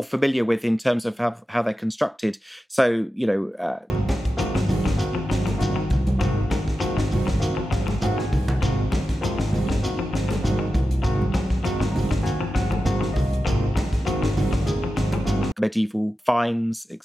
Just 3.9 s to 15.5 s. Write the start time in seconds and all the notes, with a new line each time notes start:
Already playing: G#1
3.95 high conga
4.09 muted clean electric guitar stroke, kick, snare, closed hi-hat, high conga, shekere
4.25 muted clean electric guitar stroke, kick, closed hi-hat
4.37 D#3 F3 G#3 A#3 C4 D#4 F#4, closed hi-hat, shekere
4.55 G#1 F#3, muted clean electric guitar stroke, snare, high conga
4.69 D#3 G#3 C4 F#4, open hi-hat, high conga, low conga, shekere
4.85 G#1 D#3, muted clean electric guitar stroke, kick, snare
4.97 A#3 C4 D#4 F#4, closed hi-hat, shekere
5.15 F3, muted clean electric guitar stroke, muted fingered electric bass stroke
5.30 G#1 D#3 F#3 G#3 C4 F#4, snare, closed hi-hat, shekere
5.46 F3, muted clean electric guitar stroke, snare, closed hi-hat, high conga
5.58 G#1 D#3 A#3 C4 D#4 F#4, muted clean electric guitar stroke, closed hi-hat
5.62 high conga, low conga, shekere
5.76 D#3
5.90 C2, muted clean electric guitar stroke, kick, closed hi-hat, low conga, shekere
6.07 muted clean electric guitar stroke, closed hi-hat, high conga
6.19 G#1 D#3 F3 G#3 A#3 C4 D#4 F#4, kick, closed hi-hat, shekere
6.51 D#3, muted clean electric guitar stroke, kick, snare, closed hi-hat, high conga, shekere
6.67 muted clean electric guitar stroke, kick, snare
6.79 D#3 F3 G#3 A#3 C4 D#4 F#4, closed hi-hat, shekere
6.97 G#1 D#3, muted clean electric guitar stroke, snare
7.11 D#3 G#3 C4 F#4, open hi-hat, high conga, low conga, shekere
7.27 G#1 D#3, muted clean electric guitar stroke, kick, snare
7.40 A#3 C4 D#4 F#4, closed hi-hat, shekere
7.57 F3, muted clean electric guitar stroke, muted fingered electric bass stroke
7.71 G#1 F#3 G#3 C4 F#4 F5, kick, snare, closed hi-hat, shekere
7.87 F3, muted clean electric guitar stroke, snare, high conga
8.01 G#1 D#3 G#3 A#3 C4 D#4 F#4 F#5, closed hi-hat, high conga, shekere
8.18 D#3 G#5, snare
8.32 C2, muted clean electric guitar stroke, kick, open hi-hat, low conga, shekere
8.48 muted clean electric guitar stroke, closed hi-hat, low conga
8.61 G#1 F3 G#3 A#3 C4 D#4 F#4, muted clean electric guitar stroke, kick, closed hi-hat, shekere
8.92 D#3, muted clean electric guitar stroke, kick, snare, closed hi-hat, high conga, shekere
9.08 muted clean electric guitar stroke, kick, snare, closed hi-hat
9.21 D#3 F3 G#3 A#3 C4 D#4 F4 F#4, closed hi-hat, shekere
9.37 G#1 D#3, muted clean electric guitar stroke, snare
9.52 D#3 G#3 C4 F#4, open hi-hat, high conga, low conga, shekere
9.68 G#1 D#3, muted clean electric guitar stroke, kick, snare
9.83 A#3 C4 D#4 F#4, closed hi-hat, shekere
9.99 F3, muted fingered electric bass stroke, muted clean electric guitar stroke
10.13 G#1 D#3 F#3 G#3 C4 F#4, snare, closed hi-hat, shekere
10.29 F3, muted clean electric guitar stroke, snare, closed hi-hat, high conga
10.43 G#1 D#3 G#3 A#3 C4 D#4 F#4, closed hi-hat, high conga, low conga, shekere
10.59 D#3
10.74 C2, muted clean electric guitar stroke, kick, closed hi-hat, low conga, shekere
10.90 muted clean electric guitar stroke, closed hi-hat
11.02 G#1 D#3 G#3 A#3 C4 D#4 F#4, muted clean electric guitar stroke, kick, closed hi-hat, shekere
11.22 high conga
11.34 F#3, muted clean electric guitar stroke, kick, snare, closed hi-hat, high conga, shekere
11.50 muted clean electric guitar stroke, kick, snare
11.63 D#3 F3 G#3 A#3 C4 D#4 F#4, closed hi-hat, shekere
11.80 G#1 D#3, muted clean electric guitar stroke, snare, high conga
11.92 D#3 G#3 C4 A#5, high conga, low conga
11.96 F#4, open hi-hat, shekere
12.11 G#1 D#3, kick, snare
12.23 A#3 C4 D#4 F#4 G#5, closed hi-hat, shekere
12.40 F3, muted fingered electric bass stroke, muted clean electric guitar stroke
12.54 G#1 D#3 F#3 G#3 C4 F#4 F#5, kick, snare, closed hi-hat, shekere
12.71 F3, muted clean electric guitar stroke, high conga
12.85 G#1 D#3 G#3 A#3 C4 D#4 F#4 F5, closed hi-hat, high conga, low conga, shekere
13.01 D#3, snare
13.14 C2 D#5, muted clean electric guitar stroke, kick, open hi-hat, low conga, shekere
13.32 muted clean electric guitar stroke, closed hi-hat
13.45 G#1 D#3 F3 G#3 A#3 C4 D#4 F4 F#4, kick, closed hi-hat, shekere
13.76 D#3, muted clean electric guitar stroke, kick, snare, closed hi-hat, high conga, shekere
13.92 muted clean electric guitar stroke, kick, snare, closed hi-hat
14.05 D#3 F3 G#3 A#3 C4 D#4 F#4, closed hi-hat, shekere
14.22 G#1 D#3, muted clean electric guitar stroke, snare
14.37 D#3 G#3 C4 F#4, open hi-hat, high conga, low conga, shekere
14.53 G#1 D#3, muted clean electric guitar stroke, kick, snare
14.65 A#3 C4 D#4 G#4, closed hi-hat, low conga, shekere
14.83 F3, muted clean electric guitar stroke, muted fingered electric bass stroke
14.97 G#1 D#3 F#3 G#3 C4 F#4, snare, closed hi-hat, shekere
15.12 F3, muted clean electric guitar stroke, closed hi-hat, high conga
15.25 G#1 D#3 G#3 A#3 C4 D#4 F#4, closed hi-hat, high conga, shekere
15.43 D#3, snare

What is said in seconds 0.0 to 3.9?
familiar with in terms of how, how they're constructed. So, you know, uh,